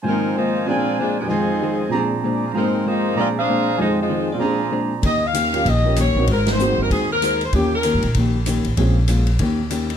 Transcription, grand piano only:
0.03 G#2 D#3 F3 A#3
0.07 C4
0.66 A#2 F3 G#3 C4 D4
1.23 F2 F3
1.28 G#3 D#4
1.33 G5
1.61 G#4
1.76 C5
1.89 A#2 F3 C4 D4
1.94 G#4
2.53 G#2 F3 A#3 C4
2.58 G#4
3.14 A#2 F3 C4 D4
3.19 G#4
3.78 F2 F3 G#3 D#4 G5
4.35 A#2 F3
4.40 C4 D4
4.46 G#4
5.53 A#3 C#4 F4 G4
5.84 A#3 C#4 F4 G4
6.17 A#3 C4 D#4 F#4
6.59 A#3 C4 D#4 F#4
7.53 A#3 C#4 F4 G4
8.78 C4 C#4 F4 G#4

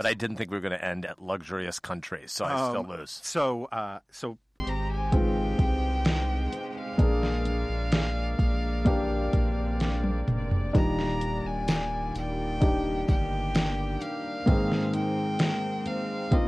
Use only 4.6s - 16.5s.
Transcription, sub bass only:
4.66 G#1
5.59 C2
6.99 A#1
7.69 A#1
8.39 A#1
9.33 A#1
10.28 F1
10.74 D#1
11.45 D#1
12.15 D#1
13.08 G1

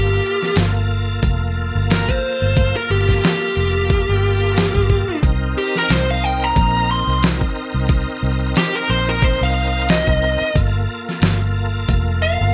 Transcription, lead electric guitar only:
Already playing: G4
1.92 A#4
2.11 C5
2.76 A#4
2.91 G4
3.26 G4
5.58 G4
5.77 A#4
5.92 C5
6.11 F5
6.24 G5
6.44 A#5
6.91 C6
8.58 G4
8.75 A#4
8.90 C5
9.10 A#4
9.24 C5
9.43 F5
9.90 D#5
12.22 F5

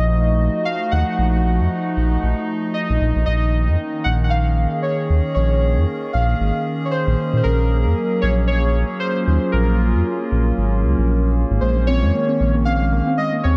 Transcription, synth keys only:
Already playing: D#5
0.65 F5
0.91 F#5
2.74 D#5
3.26 D#5
4.04 F#5
4.24 F#5
4.30 F5
4.82 C#5
5.35 C#5
6.13 F5
6.85 C#5
6.91 C5
7.37 C5
7.43 A#4
8.21 C#5
8.48 C#5
9.00 C5
9.52 A#4
11.61 C5
11.87 C#5
12.65 F5
13.18 D#5
13.44 C#5

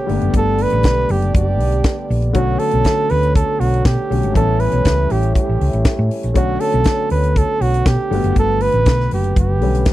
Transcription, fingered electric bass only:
0.09 G1
0.22 F#1
0.33 G1
0.73 A1
0.84 B1
1.10 F#1
1.35 F#1
1.60 B1
2.10 A#1
2.35 B1
2.73 B1
3.11 D2
3.60 B1
3.86 B2
4.11 B1
4.24 G#1
4.36 A1
4.73 B1
4.85 C#2
5.11 A1
5.49 A1
5.61 C#2
5.74 A1
5.99 A2
6.24 A#1
6.36 B1
6.74 B1
7.11 D2
7.61 B1
7.86 B2
8.11 G1
8.24 F#1
8.36 G1
8.74 A1
8.87 B1
9.13 F#1
9.37 F#1
9.62 B1

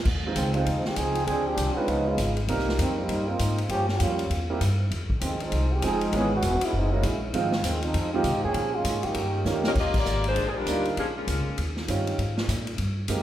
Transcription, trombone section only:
0.35 D#3 F3 G#3 C4
0.54 F3 G#3 C4 D#4
0.85 D#3 G#3 C4 G4
0.97 F3 C4 D#4 G#4
1.27 F3 C4 D4 G#4
1.45 F3 C4 D4 G4
1.76 G#3 C4 D4 F4
1.88 F3 G#3 B3 D#4
2.07 G#3 B3 D#4 F4
2.80 D#3 G3 A#3 C4
2.99 G3 A#3 C4 D#4
3.28 A#3 C4 D#4 F4
3.70 F3 A#3 C#4 G4
3.90 F3 A#3 C#4 G4
3.99 G3 A#3 C#4 F4
5.21 D#3 F3 G#3 C4
5.42 F3 G#3 C4 D#4
5.72 D#3 G#3 C4 G4
5.85 F3 C4 D#4 G#4
6.16 E3 B3 C#4 G#4
6.35 E3 B3 C#4 F#4
6.63 G#3 B3 C#4 E4
6.76 E3 G#3 C4 D#4
6.93 G#3 A#3 C#4 E4
7.63 D#3 F3 G#3 C4
7.83 F3 G#3 C4 D#4
8.13 F3 C4 D#4 G4
8.44 F3 A#3 C#4 G#4
8.75 G#3 A#3 C#4 F4
9.04 D#3 A#3 C#4 G4

